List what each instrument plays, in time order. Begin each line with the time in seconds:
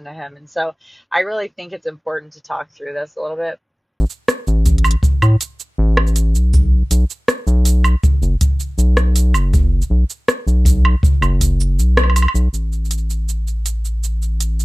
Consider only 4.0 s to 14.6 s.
4.06 shaker
4.10 shaker
4.28 cross-stick, shaker
4.47 analog synth bass A1, shaker
4.66 kick, closed hi-hat, shaker
4.78 closed hi-hat
4.84 low woodblock, shaker
4.91 closed hi-hat
5.03 kick, shaker
5.22 analog synth bass A2, low woodblock, shaker
5.41 closed hi-hat, shaker
5.60 shaker
5.78 analog synth bass A1
5.97 cross-stick, low woodblock
6.07 shaker
6.16 closed hi-hat, shaker
6.34 analog synth bass B1, shaker
6.54 kick, shaker
6.91 analog synth bass B1, closed hi-hat, shaker
7.10 shaker
7.28 cross-stick, shaker
7.47 analog synth bass B1, shaker
7.65 closed hi-hat, shaker
7.84 low woodblock, shaker
8.03 kick, shaker
8.22 analog synth bass F#1, shaker
8.41 kick, closed hi-hat, shaker
8.60 shaker
8.78 analog synth bass B1, shaker
8.97 cross-stick, shaker
9.16 closed hi-hat, shaker
9.34 analog synth bass F#1, low woodblock, shaker
9.54 kick, shaker
9.82 shaker
9.90 analog synth bass B1
10.10 shaker
10.28 cross-stick, shaker
10.47 analog synth bass B1, shaker
10.65 kick, closed hi-hat, shaker
10.85 low woodblock
11.03 kick, shaker
11.22 analog synth bass F#1, low woodblock, shaker
11.41 kick, closed hi-hat, shaker
11.60 shaker
11.78 analog synth bass B1, shaker
11.97 cross-stick, low woodblock, shaker
12.04 low woodblock
12.10 low woodblock
12.16 closed hi-hat, low woodblock, shaker
12.22 low woodblock
12.28 low woodblock
12.34 analog synth bass B1, shaker
12.53 analog synth bass A1, shaker
12.73 shaker
12.85 shaker
12.91 closed hi-hat, shaker
13.10 shaker
13.29 shaker
13.47 shaker
13.66 closed hi-hat, shaker
13.85 shaker
14.04 shaker
14.22 shaker
14.40 closed hi-hat, shaker
14.60 shaker